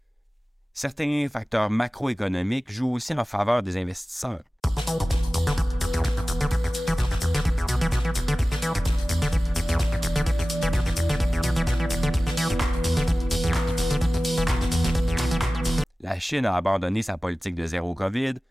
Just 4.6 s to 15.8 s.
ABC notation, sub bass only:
X:1
M:4/4
L:1/16
Q:"Swing 16ths" 1/4=128
K:C
V:1 name="Sub bass" clef=bass
E,,, z2 E,,,3 E,, E,,,4 B,,, z2 E,,, D,,, | z3 E,,,3 E,, E,,,3 B,,, E,,, z2 E,,,2 | E,,, z2 E,,,3 E,, E,,,4 B,,, z2 E,,, D,,, | z3 E,,,3 E,, E,,,3 B,,, E,,, z2 E,,,2 |
E,,, z2 E,,,3 E,, E,,,4 B,,, z2 E,,, D,,, | z3 E,,,3 E,, E,,,3 B,,, E,,, z2 E,,,2 |]